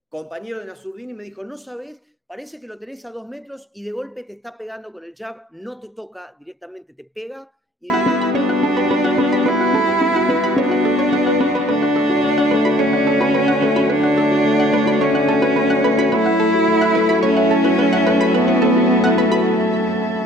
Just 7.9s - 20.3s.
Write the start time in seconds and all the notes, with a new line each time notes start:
Already playing: G3 B3 E4 F#4 G4 A4 B4
7.92 F#4 F#5
8.06 B3 B4
8.20 G4 B5
8.34 B3 D4 C#5
8.49 F#4 F#5
8.58 F#5
8.63 B3 A4
8.77 G4 B4
8.90 B3 B4
9.04 F#4 F#5
9.18 B3 B4
9.32 G4 B5
9.46 B3 E4 B4
9.60 F#4 F#5
9.74 B3 A4
9.87 G4
10.01 B3
10.15 F#4 F#5
10.29 B3 B4
10.43 G4 B5
10.56 B3 D4 C#5
10.70 F#4 F#5
10.84 A4 D5
10.98 D4 C#5
11.12 B3 F#5
11.26 B4 F#5
11.40 B3 B4
11.53 B4 D5
11.67 D3 A3 D4 B4
11.82 D4 F#5
11.95 A3 A4
12.02 C#5
12.10 F#4
12.23 A3
12.38 D4 F#5
12.51 A3 B4
12.65 F#4 B5
12.79 A3 C#4 C#5
12.93 D4 F#5
13.07 A3 A4
13.20 F#4 B4
13.34 A3 B4
13.48 D4 F#5
13.62 A3 B4
13.76 F#4 B5
13.90 A3 D4 B4
14.03 D4 F#5
14.17 A3 A4
14.31 F#4
14.45 A3
14.58 D4 F#5
14.72 A3 B4
14.86 F#4 B5
15.00 A3 C#4 C#5
15.14 D4 F#5
15.28 A3 A4
15.42 F#4 B4
15.56 A3 B4
15.70 D4 F#5
15.84 A3 B4
15.98 F#4 B5
16.11 F#3 A3 E4 B4
16.26 E4 F#5
16.40 A3 A4
16.49 E5
16.54 F#4
16.68 A3
16.81 E4 F#5
16.88 C#4
16.95 A3 B4
17.09 F#4 A4 B5
17.23 A3 C#4 C#5
17.37 E4 F#5
17.51 A3 A4
17.64 F#4 B4
17.79 A3 B4
17.93 E4 F#5
18.07 A3 B4
18.20 F#4 B5
18.34 A3 B3 B4
18.48 E4 F#5
18.62 A3 A4
18.76 F#4
18.89 A3
19.03 E4 F#5
19.17 A3 B4
19.30 F#4 B5